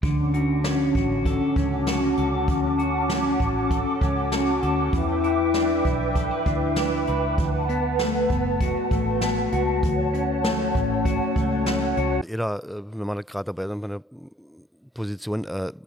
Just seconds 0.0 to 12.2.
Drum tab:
HH |xxxxxxxx|xxxxxxxx|xxxxxxxx|xxxxxxxx|
SD |--o---o-|--o---o-|--o---o-|--o---o-|
BD |o--ooo--|o--ooo--|o--ooo--|o--ooo--|

HH |xxxxxxxx|
SD |--o---o-|
BD |o--ooo--|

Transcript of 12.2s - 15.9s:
Eda, äh, wenn man gerade dabei sind, bei der Position äh,